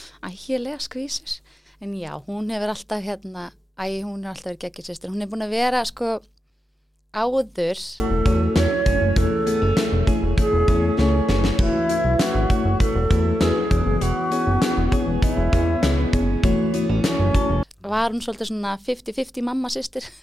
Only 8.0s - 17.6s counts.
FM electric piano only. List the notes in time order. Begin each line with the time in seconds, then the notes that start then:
Already playing: E3 A3 E4 F#4 C#5
8.25 A3 E4 F#4 C#5
8.55 A3 E4 F#4 C#5
8.86 A3 E4 F#4 C#5
9.16 E3 A3 E4 G#4 C#5
9.46 A3 E4 G#4 C#5
9.77 A3 E4 G#4 E5
10.07 A3 E4 G#4 C#5
10.37 A3 E4 G#4 C#5
10.68 A3 E4 G#4 C#5
10.98 A3 E4 G#4 C#5
11.28 A3 E4 G#4 B4
11.59 E3 A3 E4 F#4 B4
11.89 A3 E4 F#4 C#5
12.19 A3 E4 F#4 B4
12.50 A3 E4 F#4 C#5
12.80 A3 E4 F#4 B4
13.10 A3 E4 F#4 B4
13.40 A3 E4 F#4 B4
13.70 E3 B3 E4 G#4 C#5
14.31 B3 E4 G#4 C#5
14.61 B3 E4 G#4 B4
14.91 B3 E4 G#4 C#5
15.22 B3 E4 G#4 D#5
15.52 B3 E4 G#4 C#5
15.82 B3 E4 G#4 C#5
16.13 B3 E4 G#4 C#5
16.43 E3 A3 E4 F#4 C#5
16.73 A3 E4 F#4 C#5
17.04 A3 E4 F#4 C#5
17.34 A3 E4 F#4 C#5